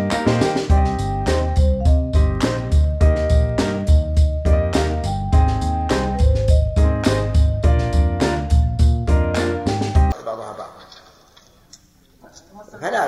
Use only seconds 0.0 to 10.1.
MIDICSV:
0, 0, Header, 1, 7, 480
1, 0, Start_track
1, 0, Key_signature, -3, "major"
1, 0, Tempo, 578035
1, 584, Time_signature, 4, 2, 24, 8
1, 8404, End_track
2, 0, Start_track
2, 0, Title_t, "Vibraphone"
2, 0, Program_c, 0, 11
2, 107, Note_on_c, 0, 77, 104
2, 347, Note_on_c, 0, 79, 91
2, 352, Note_off_c, 0, 77, 0
2, 454, Note_off_c, 0, 79, 0
2, 582, Note_on_c, 0, 79, 109
2, 1269, Note_off_c, 0, 79, 0
2, 1312, Note_on_c, 0, 72, 84
2, 1392, Note_off_c, 0, 72, 0
2, 1498, Note_on_c, 0, 77, 65
2, 1549, Note_on_c, 0, 75, 91
2, 1550, Note_off_c, 0, 77, 0
2, 2473, Note_off_c, 0, 75, 0
2, 2513, Note_on_c, 0, 75, 99
2, 3699, Note_off_c, 0, 75, 0
2, 3709, Note_on_c, 0, 75, 81
2, 3816, Note_off_c, 0, 75, 0
2, 3956, Note_on_c, 0, 77, 96
2, 4197, Note_off_c, 0, 77, 0
2, 4199, Note_on_c, 0, 79, 84
2, 4434, Note_off_c, 0, 79, 0
2, 4444, Note_on_c, 0, 79, 108
2, 5103, Note_on_c, 0, 71, 61
2, 5115, Note_off_c, 0, 79, 0
2, 5153, Note_off_c, 0, 71, 0
2, 5168, Note_on_c, 0, 72, 78
2, 5397, Note_on_c, 0, 75, 85
2, 5403, Note_off_c, 0, 72, 0
2, 6361, Note_on_c, 0, 77, 104
2, 6380, Note_off_c, 0, 75, 0
2, 7519, Note_off_c, 0, 77, 0
2, 7560, Note_on_c, 0, 75, 83
2, 7776, Note_off_c, 0, 75, 0
2, 7796, Note_on_c, 0, 77, 89
2, 8014, Note_off_c, 0, 77, 0
2, 8031, Note_on_c, 0, 79, 83
2, 8258, Note_off_c, 0, 79, 0
2, 8268, Note_on_c, 0, 79, 98
2, 8404, Note_off_c, 0, 79, 0
2, 8404, End_track
3, 0, Start_track
3, 0, Title_t, "Grand piano"
3, 0, Program_c, 1, 0
3, 0, Note_on_c, 1, 58, 79
3, 0, Note_on_c, 1, 63, 71
3, 0, Note_on_c, 1, 67, 71
3, 0, Note_on_c, 1, 75, 88
3, 102, Note_off_c, 1, 58, 0
3, 103, Note_off_c, 1, 63, 0
3, 105, Note_off_c, 1, 67, 0
3, 106, Note_off_c, 1, 75, 0
3, 217, Note_on_c, 1, 58, 85
3, 220, Note_on_c, 1, 63, 80
3, 222, Note_on_c, 1, 67, 83
3, 225, Note_on_c, 1, 72, 97
3, 463, Note_off_c, 1, 58, 0
3, 465, Note_off_c, 1, 63, 0
3, 466, Note_off_c, 1, 67, 0
3, 467, Note_off_c, 1, 72, 0
3, 578, Note_on_c, 1, 60, 66
3, 582, Note_on_c, 1, 63, 58
3, 584, Note_on_c, 1, 67, 60
3, 591, Note_on_c, 1, 74, 61
3, 642, Note_off_c, 1, 74, 0
3, 642, Note_on_c, 1, 75, 74
3, 1228, Note_off_c, 1, 60, 0
3, 1230, Note_off_c, 1, 63, 0
3, 1231, Note_off_c, 1, 67, 0
3, 1261, Note_off_c, 1, 75, 0
3, 1779, Note_on_c, 1, 60, 59
3, 1783, Note_on_c, 1, 63, 57
3, 1784, Note_on_c, 1, 67, 57
3, 1789, Note_on_c, 1, 75, 68
3, 2267, Note_off_c, 1, 60, 0
3, 2269, Note_off_c, 1, 63, 0
3, 2270, Note_off_c, 1, 67, 0
3, 2272, Note_off_c, 1, 75, 0
3, 2495, Note_on_c, 1, 58, 65
3, 2499, Note_on_c, 1, 63, 64
3, 2499, Note_on_c, 1, 67, 60
3, 2504, Note_on_c, 1, 75, 76
3, 3148, Note_off_c, 1, 58, 0
3, 3150, Note_off_c, 1, 63, 0
3, 3150, Note_off_c, 1, 67, 0
3, 3152, Note_off_c, 1, 75, 0
3, 3698, Note_on_c, 1, 58, 64
3, 3701, Note_on_c, 1, 63, 61
3, 3705, Note_on_c, 1, 67, 57
3, 3707, Note_on_c, 1, 74, 57
3, 3760, Note_off_c, 1, 74, 0
3, 3761, Note_on_c, 1, 75, 69
3, 4188, Note_off_c, 1, 58, 0
3, 4189, Note_off_c, 1, 63, 0
3, 4191, Note_off_c, 1, 67, 0
3, 4219, Note_off_c, 1, 75, 0
3, 4419, Note_on_c, 1, 60, 70
3, 4425, Note_on_c, 1, 63, 63
3, 4426, Note_on_c, 1, 68, 65
3, 4430, Note_on_c, 1, 75, 75
3, 5071, Note_off_c, 1, 60, 0
3, 5073, Note_off_c, 1, 63, 0
3, 5074, Note_off_c, 1, 68, 0
3, 5076, Note_off_c, 1, 75, 0
3, 5621, Note_on_c, 1, 58, 52
3, 5624, Note_on_c, 1, 63, 61
3, 5626, Note_on_c, 1, 68, 64
3, 5630, Note_on_c, 1, 75, 70
3, 5674, Note_on_c, 1, 60, 67
3, 5678, Note_off_c, 1, 58, 0
3, 6111, Note_off_c, 1, 63, 0
3, 6112, Note_off_c, 1, 68, 0
3, 6114, Note_off_c, 1, 75, 0
3, 6136, Note_off_c, 1, 60, 0
3, 6340, Note_on_c, 1, 58, 74
3, 6341, Note_on_c, 1, 62, 60
3, 6344, Note_on_c, 1, 65, 66
3, 6350, Note_on_c, 1, 74, 79
3, 6990, Note_off_c, 1, 58, 0
3, 6991, Note_off_c, 1, 62, 0
3, 6993, Note_off_c, 1, 65, 0
3, 6995, Note_off_c, 1, 74, 0
3, 7536, Note_on_c, 1, 58, 64
3, 7539, Note_on_c, 1, 62, 59
3, 7542, Note_on_c, 1, 65, 61
3, 7546, Note_on_c, 1, 70, 72
3, 8026, Note_off_c, 1, 58, 0
3, 8027, Note_off_c, 1, 62, 0
3, 8029, Note_off_c, 1, 65, 0
3, 8031, Note_off_c, 1, 70, 0
3, 8258, Note_on_c, 1, 60, 66
3, 8263, Note_on_c, 1, 63, 65
3, 8267, Note_on_c, 1, 67, 61
3, 8268, Note_on_c, 1, 75, 74
3, 8404, Note_off_c, 1, 60, 0
3, 8404, Note_off_c, 1, 63, 0
3, 8404, Note_off_c, 1, 67, 0
3, 8404, Note_off_c, 1, 75, 0
3, 8404, End_track
4, 0, Start_track
4, 0, Title_t, "Clean electric guitar"
4, 0, Program_c, 2, 27
4, 95, Note_on_c, 2, 58, 90
4, 100, Note_on_c, 2, 63, 94
4, 107, Note_on_c, 2, 67, 99
4, 111, Note_on_c, 2, 70, 103
4, 190, Note_off_c, 2, 58, 0
4, 192, Note_off_c, 2, 63, 0
4, 196, Note_off_c, 2, 67, 0
4, 198, Note_off_c, 2, 70, 0
4, 1053, Note_on_c, 2, 60, 69
4, 1057, Note_on_c, 2, 63, 76
4, 1064, Note_on_c, 2, 67, 77
4, 1069, Note_on_c, 2, 72, 75
4, 1148, Note_off_c, 2, 60, 0
4, 1150, Note_off_c, 2, 63, 0
4, 1154, Note_off_c, 2, 67, 0
4, 1156, Note_off_c, 2, 72, 0
4, 2016, Note_on_c, 2, 60, 80
4, 2022, Note_on_c, 2, 63, 84
4, 2026, Note_on_c, 2, 67, 89
4, 2031, Note_on_c, 2, 72, 87
4, 2109, Note_off_c, 2, 60, 0
4, 2113, Note_off_c, 2, 63, 0
4, 2115, Note_off_c, 2, 67, 0
4, 2117, Note_off_c, 2, 72, 0
4, 2982, Note_on_c, 2, 58, 74
4, 2987, Note_on_c, 2, 63, 76
4, 2992, Note_on_c, 2, 67, 85
4, 2996, Note_on_c, 2, 70, 84
4, 3073, Note_off_c, 2, 58, 0
4, 3075, Note_off_c, 2, 63, 0
4, 3078, Note_off_c, 2, 67, 0
4, 3080, Note_off_c, 2, 70, 0
4, 3939, Note_on_c, 2, 58, 82
4, 3944, Note_on_c, 2, 63, 84
4, 3950, Note_on_c, 2, 67, 97
4, 3954, Note_on_c, 2, 70, 82
4, 4032, Note_off_c, 2, 58, 0
4, 4034, Note_off_c, 2, 63, 0
4, 4037, Note_off_c, 2, 67, 0
4, 4039, Note_off_c, 2, 70, 0
4, 4899, Note_on_c, 2, 60, 77
4, 4907, Note_on_c, 2, 63, 81
4, 4910, Note_on_c, 2, 68, 90
4, 4916, Note_on_c, 2, 72, 81
4, 4992, Note_off_c, 2, 60, 0
4, 4996, Note_off_c, 2, 63, 0
4, 4997, Note_off_c, 2, 68, 0
4, 5000, Note_off_c, 2, 72, 0
4, 5862, Note_on_c, 2, 60, 81
4, 5865, Note_on_c, 2, 63, 85
4, 5873, Note_on_c, 2, 68, 84
4, 5877, Note_on_c, 2, 72, 86
4, 5954, Note_off_c, 2, 60, 0
4, 5955, Note_off_c, 2, 63, 0
4, 5959, Note_off_c, 2, 68, 0
4, 5961, Note_off_c, 2, 72, 0
4, 6820, Note_on_c, 2, 58, 79
4, 6826, Note_on_c, 2, 62, 75
4, 6829, Note_on_c, 2, 65, 77
4, 6833, Note_on_c, 2, 70, 90
4, 6913, Note_off_c, 2, 58, 0
4, 6916, Note_off_c, 2, 62, 0
4, 6917, Note_off_c, 2, 65, 0
4, 6919, Note_off_c, 2, 70, 0
4, 7776, Note_on_c, 2, 58, 88
4, 7783, Note_on_c, 2, 62, 84
4, 7788, Note_on_c, 2, 65, 86
4, 7794, Note_on_c, 2, 70, 88
4, 7870, Note_off_c, 2, 58, 0
4, 7874, Note_off_c, 2, 62, 0
4, 7876, Note_off_c, 2, 65, 0
4, 7879, Note_off_c, 2, 70, 0
4, 8404, End_track
5, 0, Start_track
5, 0, Title_t, "Picked electric bass"
5, 0, Program_c, 3, 34
5, 219, Note_on_c, 3, 46, 86
5, 319, Note_off_c, 3, 46, 0
5, 336, Note_on_c, 3, 51, 104
5, 534, Note_off_c, 3, 51, 0
5, 578, Note_on_c, 3, 36, 103
5, 775, Note_off_c, 3, 36, 0
5, 813, Note_on_c, 3, 31, 82
5, 1012, Note_off_c, 3, 31, 0
5, 1049, Note_on_c, 3, 39, 91
5, 1250, Note_off_c, 3, 39, 0
5, 1305, Note_on_c, 3, 36, 82
5, 1499, Note_off_c, 3, 36, 0
5, 1541, Note_on_c, 3, 48, 93
5, 1737, Note_off_c, 3, 48, 0
5, 1772, Note_on_c, 3, 31, 77
5, 1971, Note_off_c, 3, 31, 0
5, 2016, Note_on_c, 3, 34, 78
5, 2256, Note_off_c, 3, 34, 0
5, 2256, Note_on_c, 3, 38, 90
5, 2454, Note_off_c, 3, 38, 0
5, 2499, Note_on_c, 3, 39, 94
5, 2696, Note_off_c, 3, 39, 0
5, 2744, Note_on_c, 3, 34, 82
5, 2939, Note_off_c, 3, 34, 0
5, 2976, Note_on_c, 3, 43, 75
5, 3174, Note_off_c, 3, 43, 0
5, 3227, Note_on_c, 3, 39, 83
5, 3616, Note_off_c, 3, 39, 0
5, 3696, Note_on_c, 3, 41, 84
5, 3894, Note_off_c, 3, 41, 0
5, 3941, Note_on_c, 3, 39, 85
5, 4138, Note_off_c, 3, 39, 0
5, 4183, Note_on_c, 3, 31, 89
5, 4378, Note_off_c, 3, 31, 0
5, 4424, Note_on_c, 3, 32, 86
5, 4619, Note_off_c, 3, 32, 0
5, 4665, Note_on_c, 3, 39, 82
5, 4860, Note_off_c, 3, 39, 0
5, 4906, Note_on_c, 3, 36, 87
5, 5101, Note_off_c, 3, 36, 0
5, 5147, Note_on_c, 3, 32, 89
5, 5536, Note_off_c, 3, 32, 0
5, 5619, Note_on_c, 3, 44, 79
5, 5816, Note_off_c, 3, 44, 0
5, 5868, Note_on_c, 3, 32, 85
5, 6062, Note_off_c, 3, 32, 0
5, 6100, Note_on_c, 3, 32, 89
5, 6297, Note_off_c, 3, 32, 0
5, 6340, Note_on_c, 3, 34, 92
5, 6537, Note_off_c, 3, 34, 0
5, 6584, Note_on_c, 3, 41, 91
5, 6780, Note_off_c, 3, 41, 0
5, 6817, Note_on_c, 3, 38, 90
5, 7015, Note_off_c, 3, 38, 0
5, 7065, Note_on_c, 3, 34, 85
5, 7260, Note_off_c, 3, 34, 0
5, 7303, Note_on_c, 3, 46, 104
5, 7499, Note_off_c, 3, 46, 0
5, 7535, Note_on_c, 3, 41, 81
5, 7928, Note_off_c, 3, 41, 0
5, 8020, Note_on_c, 3, 44, 87
5, 8216, Note_off_c, 3, 44, 0
5, 8260, Note_on_c, 3, 36, 95
5, 8404, Note_off_c, 3, 36, 0
5, 8404, End_track
6, 0, Start_track
6, 0, Title_t, "Muted picked electric bass strokes"
6, 101, Note_on_c, 9, 29, 42
6, 184, Note_off_c, 9, 29, 0
6, 8404, End_track
7, 0, Start_track
7, 0, Title_t, "Drums"
7, 94, Note_on_c, 9, 39, 101
7, 94, Note_on_c, 9, 54, 101
7, 177, Note_off_c, 9, 39, 0
7, 177, Note_off_c, 9, 54, 0
7, 222, Note_on_c, 9, 38, 83
7, 305, Note_off_c, 9, 38, 0
7, 342, Note_on_c, 9, 38, 102
7, 343, Note_on_c, 9, 54, 62
7, 425, Note_off_c, 9, 38, 0
7, 426, Note_off_c, 9, 54, 0
7, 463, Note_on_c, 9, 38, 90
7, 546, Note_off_c, 9, 38, 0
7, 578, Note_on_c, 9, 36, 106
7, 578, Note_on_c, 9, 42, 75
7, 661, Note_off_c, 9, 36, 0
7, 661, Note_off_c, 9, 42, 0
7, 700, Note_on_c, 9, 38, 29
7, 783, Note_off_c, 9, 38, 0
7, 818, Note_on_c, 9, 54, 52
7, 821, Note_on_c, 9, 42, 58
7, 901, Note_off_c, 9, 54, 0
7, 904, Note_off_c, 9, 42, 0
7, 1055, Note_on_c, 9, 39, 81
7, 1055, Note_on_c, 9, 54, 81
7, 1060, Note_on_c, 9, 38, 97
7, 1060, Note_on_c, 9, 42, 82
7, 1138, Note_off_c, 9, 39, 0
7, 1138, Note_off_c, 9, 54, 0
7, 1143, Note_off_c, 9, 38, 0
7, 1143, Note_off_c, 9, 42, 0
7, 1293, Note_on_c, 9, 42, 71
7, 1303, Note_on_c, 9, 36, 88
7, 1303, Note_on_c, 9, 54, 50
7, 1376, Note_off_c, 9, 42, 0
7, 1386, Note_off_c, 9, 36, 0
7, 1386, Note_off_c, 9, 54, 0
7, 1538, Note_on_c, 9, 42, 68
7, 1539, Note_on_c, 9, 36, 95
7, 1539, Note_on_c, 9, 54, 54
7, 1621, Note_off_c, 9, 42, 0
7, 1622, Note_off_c, 9, 36, 0
7, 1622, Note_off_c, 9, 54, 0
7, 1771, Note_on_c, 9, 54, 36
7, 1773, Note_on_c, 9, 36, 82
7, 1782, Note_on_c, 9, 42, 78
7, 1854, Note_off_c, 9, 54, 0
7, 1856, Note_off_c, 9, 36, 0
7, 1865, Note_off_c, 9, 42, 0
7, 2004, Note_on_c, 9, 39, 90
7, 2004, Note_on_c, 9, 54, 92
7, 2014, Note_on_c, 9, 42, 89
7, 2020, Note_on_c, 9, 38, 97
7, 2087, Note_off_c, 9, 39, 0
7, 2087, Note_off_c, 9, 54, 0
7, 2097, Note_off_c, 9, 42, 0
7, 2103, Note_off_c, 9, 38, 0
7, 2254, Note_on_c, 9, 42, 68
7, 2257, Note_on_c, 9, 36, 88
7, 2258, Note_on_c, 9, 54, 53
7, 2337, Note_off_c, 9, 42, 0
7, 2340, Note_off_c, 9, 36, 0
7, 2341, Note_off_c, 9, 54, 0
7, 2497, Note_on_c, 9, 42, 81
7, 2499, Note_on_c, 9, 36, 106
7, 2580, Note_off_c, 9, 42, 0
7, 2582, Note_off_c, 9, 36, 0
7, 2617, Note_on_c, 9, 38, 30
7, 2700, Note_off_c, 9, 38, 0
7, 2735, Note_on_c, 9, 42, 60
7, 2737, Note_on_c, 9, 54, 51
7, 2743, Note_on_c, 9, 36, 77
7, 2818, Note_off_c, 9, 42, 0
7, 2820, Note_off_c, 9, 54, 0
7, 2826, Note_off_c, 9, 36, 0
7, 2976, Note_on_c, 9, 38, 98
7, 2976, Note_on_c, 9, 42, 82
7, 2981, Note_on_c, 9, 39, 79
7, 2981, Note_on_c, 9, 54, 78
7, 3059, Note_off_c, 9, 38, 0
7, 3059, Note_off_c, 9, 42, 0
7, 3064, Note_off_c, 9, 39, 0
7, 3064, Note_off_c, 9, 54, 0
7, 3212, Note_on_c, 9, 42, 65
7, 3224, Note_on_c, 9, 36, 89
7, 3228, Note_on_c, 9, 54, 52
7, 3295, Note_off_c, 9, 42, 0
7, 3307, Note_off_c, 9, 36, 0
7, 3311, Note_off_c, 9, 54, 0
7, 3458, Note_on_c, 9, 42, 74
7, 3461, Note_on_c, 9, 36, 85
7, 3462, Note_on_c, 9, 54, 55
7, 3541, Note_off_c, 9, 42, 0
7, 3544, Note_off_c, 9, 36, 0
7, 3545, Note_off_c, 9, 54, 0
7, 3696, Note_on_c, 9, 36, 79
7, 3703, Note_on_c, 9, 42, 78
7, 3779, Note_off_c, 9, 36, 0
7, 3786, Note_off_c, 9, 42, 0
7, 3935, Note_on_c, 9, 39, 96
7, 3935, Note_on_c, 9, 54, 96
7, 3938, Note_on_c, 9, 42, 89
7, 3944, Note_on_c, 9, 38, 105
7, 4018, Note_off_c, 9, 39, 0
7, 4018, Note_off_c, 9, 54, 0
7, 4021, Note_off_c, 9, 42, 0
7, 4027, Note_off_c, 9, 38, 0
7, 4181, Note_on_c, 9, 42, 74
7, 4184, Note_on_c, 9, 54, 54
7, 4264, Note_off_c, 9, 42, 0
7, 4267, Note_off_c, 9, 54, 0
7, 4421, Note_on_c, 9, 54, 30
7, 4423, Note_on_c, 9, 42, 77
7, 4424, Note_on_c, 9, 36, 108
7, 4504, Note_off_c, 9, 54, 0
7, 4506, Note_off_c, 9, 42, 0
7, 4507, Note_off_c, 9, 36, 0
7, 4543, Note_on_c, 9, 38, 32
7, 4626, Note_off_c, 9, 38, 0
7, 4661, Note_on_c, 9, 54, 54
7, 4665, Note_on_c, 9, 42, 59
7, 4744, Note_off_c, 9, 54, 0
7, 4748, Note_off_c, 9, 42, 0
7, 4900, Note_on_c, 9, 39, 76
7, 4900, Note_on_c, 9, 54, 77
7, 4903, Note_on_c, 9, 38, 103
7, 4903, Note_on_c, 9, 42, 83
7, 4983, Note_off_c, 9, 39, 0
7, 4983, Note_off_c, 9, 54, 0
7, 4986, Note_off_c, 9, 38, 0
7, 4986, Note_off_c, 9, 42, 0
7, 5135, Note_on_c, 9, 42, 72
7, 5146, Note_on_c, 9, 54, 53
7, 5147, Note_on_c, 9, 36, 82
7, 5218, Note_off_c, 9, 42, 0
7, 5229, Note_off_c, 9, 54, 0
7, 5230, Note_off_c, 9, 36, 0
7, 5268, Note_on_c, 9, 38, 31
7, 5351, Note_off_c, 9, 38, 0
7, 5379, Note_on_c, 9, 54, 56
7, 5380, Note_on_c, 9, 42, 71
7, 5384, Note_on_c, 9, 36, 91
7, 5462, Note_off_c, 9, 54, 0
7, 5463, Note_off_c, 9, 42, 0
7, 5467, Note_off_c, 9, 36, 0
7, 5615, Note_on_c, 9, 54, 34
7, 5617, Note_on_c, 9, 36, 79
7, 5624, Note_on_c, 9, 42, 81
7, 5698, Note_off_c, 9, 54, 0
7, 5701, Note_off_c, 9, 36, 0
7, 5707, Note_off_c, 9, 42, 0
7, 5851, Note_on_c, 9, 39, 91
7, 5851, Note_on_c, 9, 54, 96
7, 5858, Note_on_c, 9, 42, 84
7, 5864, Note_on_c, 9, 38, 105
7, 5934, Note_off_c, 9, 39, 0
7, 5934, Note_off_c, 9, 54, 0
7, 5941, Note_off_c, 9, 42, 0
7, 5947, Note_off_c, 9, 38, 0
7, 6098, Note_on_c, 9, 54, 58
7, 6100, Note_on_c, 9, 42, 71
7, 6101, Note_on_c, 9, 36, 93
7, 6181, Note_off_c, 9, 54, 0
7, 6183, Note_off_c, 9, 42, 0
7, 6184, Note_off_c, 9, 36, 0
7, 6333, Note_on_c, 9, 54, 30
7, 6341, Note_on_c, 9, 42, 79
7, 6342, Note_on_c, 9, 36, 111
7, 6416, Note_off_c, 9, 54, 0
7, 6424, Note_off_c, 9, 42, 0
7, 6425, Note_off_c, 9, 36, 0
7, 6462, Note_on_c, 9, 38, 30
7, 6545, Note_off_c, 9, 38, 0
7, 6581, Note_on_c, 9, 42, 61
7, 6581, Note_on_c, 9, 54, 54
7, 6586, Note_on_c, 9, 36, 78
7, 6664, Note_off_c, 9, 42, 0
7, 6664, Note_off_c, 9, 54, 0
7, 6669, Note_off_c, 9, 36, 0
7, 6818, Note_on_c, 9, 39, 75
7, 6818, Note_on_c, 9, 54, 82
7, 6820, Note_on_c, 9, 42, 76
7, 6821, Note_on_c, 9, 38, 102
7, 6901, Note_off_c, 9, 39, 0
7, 6901, Note_off_c, 9, 54, 0
7, 6903, Note_off_c, 9, 42, 0
7, 6904, Note_off_c, 9, 38, 0
7, 7056, Note_on_c, 9, 42, 66
7, 7063, Note_on_c, 9, 54, 54
7, 7066, Note_on_c, 9, 36, 87
7, 7140, Note_off_c, 9, 42, 0
7, 7146, Note_off_c, 9, 54, 0
7, 7149, Note_off_c, 9, 36, 0
7, 7298, Note_on_c, 9, 54, 53
7, 7303, Note_on_c, 9, 36, 92
7, 7303, Note_on_c, 9, 42, 72
7, 7381, Note_off_c, 9, 54, 0
7, 7386, Note_off_c, 9, 36, 0
7, 7386, Note_off_c, 9, 42, 0
7, 7535, Note_on_c, 9, 54, 33
7, 7536, Note_on_c, 9, 36, 80
7, 7543, Note_on_c, 9, 42, 83
7, 7618, Note_off_c, 9, 54, 0
7, 7619, Note_off_c, 9, 36, 0
7, 7626, Note_off_c, 9, 42, 0
7, 7768, Note_on_c, 9, 39, 92
7, 7768, Note_on_c, 9, 54, 86
7, 7786, Note_on_c, 9, 38, 52
7, 7852, Note_off_c, 9, 39, 0
7, 7852, Note_off_c, 9, 54, 0
7, 7870, Note_off_c, 9, 38, 0
7, 8026, Note_on_c, 9, 54, 55
7, 8027, Note_on_c, 9, 38, 90
7, 8109, Note_off_c, 9, 54, 0
7, 8110, Note_off_c, 9, 38, 0
7, 8146, Note_on_c, 9, 38, 80
7, 8229, Note_off_c, 9, 38, 0
7, 8262, Note_on_c, 9, 36, 106
7, 8264, Note_on_c, 9, 42, 84
7, 8345, Note_off_c, 9, 36, 0
7, 8347, Note_off_c, 9, 42, 0
7, 8404, End_track
0, 0, End_of_file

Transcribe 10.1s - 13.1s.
بعضها بعضا. فلا